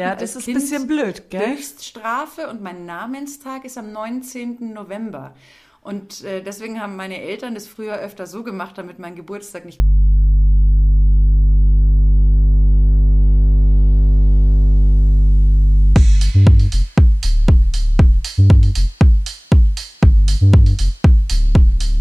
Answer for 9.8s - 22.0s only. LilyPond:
<<
  \new Staff \with { instrumentName = "Sub bass" } { \clef bass \time 4/4 \key c \mixolydian \tempo 4 = 118 g,,1~ | g,,1~ | g,,1 | r8. g,8. f,,16 r8. d,,4.~ |
d,,8 r16 g,8. f,,16 r2 r16 | g,,8. g,8. f,,16 r8. d,,4. | }
  \new DrumStaff \with { instrumentName = "Drums" } \drummode { \time 4/4 r4 r4 r4 r4 | r4 r4 r4 r4 | r4 r4 r4 r4 | <cymc bd>8 hho8 bd16 hho16 hho8 bd8 hho8 bd8 hho8 |
bd8 hho8 bd16 hho16 hho8 bd8 hho8 bd8 hho8 | bd8 hho8 bd16 hho16 hho8 bd8 hho8 bd8 hho8 | }
>>